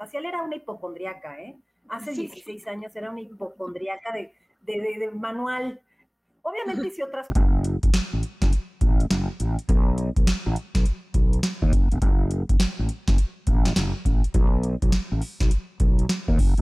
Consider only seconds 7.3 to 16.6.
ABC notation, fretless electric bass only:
X:1
M:4/4
L:1/16
Q:"Swing 16ths" 1/4=103
K:F#dor
V:1 name="Fretless electric bass" clef=bass
F,,,3 F,,, z A,,, z F,,, z2 A,,,2 F,,, z A,,, z | B,,,3 B,,, z A,,, z B,,, z2 B,,,2 z D,, F,,, E,,, | F,,,3 F,,, z A,,, z F,,, z2 A,,,2 F,,, z A,,, z | B,,,3 B,,, z A,,, z B,,, z2 B,,,2 z D,, F,,, E,,, |]